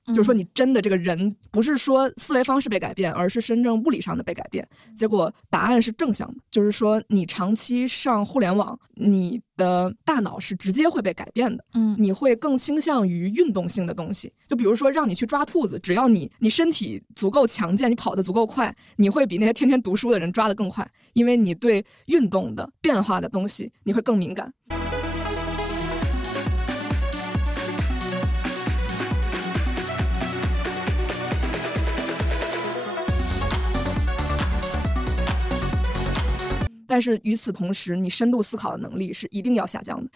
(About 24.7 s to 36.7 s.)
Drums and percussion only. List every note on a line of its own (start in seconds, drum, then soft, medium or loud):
26.02 kick loud
26.02 snare soft
26.02 closed hi-hat medium
26.13 closed hi-hat soft
26.13 high conga medium
26.24 open hi-hat loud
26.35 snare soft
26.46 kick loud
26.46 closed hi-hat medium
26.57 closed hi-hat medium
26.68 snare medium
26.68 open hi-hat loud
26.68 high conga medium
26.79 closed hi-hat medium
26.91 kick loud
26.91 snare medium
26.91 closed hi-hat medium
27.02 closed hi-hat medium
27.13 open hi-hat loud
27.24 closed hi-hat soft
27.35 kick loud
27.35 closed hi-hat medium
27.46 closed hi-hat medium
27.57 snare medium
27.57 open hi-hat loud
27.68 closed hi-hat medium
27.79 kick loud
27.79 snare medium
27.79 closed hi-hat medium
27.90 closed hi-hat medium
27.90 high conga medium
28.01 open hi-hat loud
28.12 closed hi-hat medium
28.23 kick loud
28.23 closed hi-hat medium
28.34 closed hi-hat medium
28.45 snare medium
28.45 open hi-hat loud
28.45 high conga medium
28.56 open hi-hat medium
28.67 kick loud
28.67 snare medium
28.78 closed hi-hat medium
28.89 open hi-hat loud
29.00 snare medium
29.11 kick loud
29.11 closed hi-hat medium
29.22 closed hi-hat medium
29.33 snare medium
29.33 open hi-hat loud
29.44 closed hi-hat soft
29.55 kick loud
29.55 snare medium
29.55 closed hi-hat medium
29.66 closed hi-hat soft
29.66 high conga medium
29.77 snare medium
29.77 open hi-hat loud
29.88 closed hi-hat soft
29.99 kick loud
29.99 snare medium
29.99 closed hi-hat medium
30.10 closed hi-hat soft
30.21 snare medium
30.21 open hi-hat loud
30.21 high conga medium
30.32 closed hi-hat soft
30.43 kick loud
30.43 snare medium
30.43 closed hi-hat medium
30.54 closed hi-hat medium
30.65 snare medium
30.65 open hi-hat loud
30.76 closed hi-hat medium
30.87 kick loud
30.87 snare medium
30.87 closed hi-hat medium
30.99 closed hi-hat medium
31.10 snare medium
31.10 open hi-hat loud
31.21 closed hi-hat soft
31.32 kick loud
31.32 snare medium
31.32 closed hi-hat medium
31.43 snare medium
31.43 closed hi-hat soft
31.43 high conga medium
31.54 snare loud
31.54 open hi-hat loud
31.65 snare medium
31.76 kick loud
31.76 snare loud
31.76 closed hi-hat medium
31.87 snare medium
31.87 closed hi-hat medium
31.98 snare medium
31.98 open hi-hat loud
31.98 high conga medium
32.09 snare medium
32.09 open hi-hat medium
32.20 kick loud
32.20 snare loud
32.20 closed hi-hat medium
32.31 snare medium
32.31 closed hi-hat soft
32.42 snare loud
32.42 open hi-hat loud
32.53 snare medium
32.53 closed hi-hat medium
33.08 kick loud
33.08 closed hi-hat medium
33.08 crash loud
33.08 tambourine soft
33.19 closed hi-hat medium
33.19 tambourine soft
33.19 high conga medium
33.30 open hi-hat loud
33.30 tambourine medium
33.41 closed hi-hat medium
33.41 tambourine soft
33.52 kick loud
33.52 clap loud
33.52 closed hi-hat medium
33.52 tambourine soft
33.63 closed hi-hat medium
33.63 tambourine soft
33.74 open hi-hat loud
33.74 tambourine medium
33.74 high conga medium
33.85 closed hi-hat medium
33.85 tambourine soft
33.96 kick loud
33.96 closed hi-hat medium
33.96 tambourine soft
34.07 closed hi-hat medium
34.07 tambourine soft
34.18 open hi-hat loud
34.18 tambourine medium
34.29 closed hi-hat medium
34.29 tambourine soft
34.40 kick loud
34.40 clap loud
34.40 closed hi-hat medium
34.40 tambourine soft
34.52 closed hi-hat medium
34.52 tambourine soft
34.63 open hi-hat loud
34.63 tambourine medium
34.74 closed hi-hat medium
34.74 tambourine soft
34.85 kick loud
34.85 closed hi-hat medium
34.85 tambourine soft
34.96 closed hi-hat medium
34.96 tambourine soft
34.96 high conga medium
35.07 kick medium
35.07 open hi-hat loud
35.07 tambourine medium
35.18 closed hi-hat medium
35.18 tambourine soft
35.29 kick loud
35.29 clap loud
35.29 closed hi-hat medium
35.29 tambourine soft
35.40 closed hi-hat medium
35.40 tambourine soft
35.51 open hi-hat loud
35.51 tambourine medium
35.51 high conga medium
35.62 open hi-hat medium
35.62 tambourine soft
35.73 kick loud
35.73 closed hi-hat medium
35.73 tambourine soft
35.84 closed hi-hat medium
35.84 tambourine soft
35.95 open hi-hat loud
35.95 tambourine medium
36.06 closed hi-hat medium
36.06 tambourine soft
36.17 kick loud
36.17 clap loud
36.17 closed hi-hat medium
36.17 tambourine soft
36.28 closed hi-hat medium
36.28 tambourine soft
36.39 open hi-hat loud
36.39 tambourine medium
36.50 closed hi-hat medium
36.50 tambourine soft
36.61 kick loud
36.61 closed hi-hat medium
36.61 tambourine soft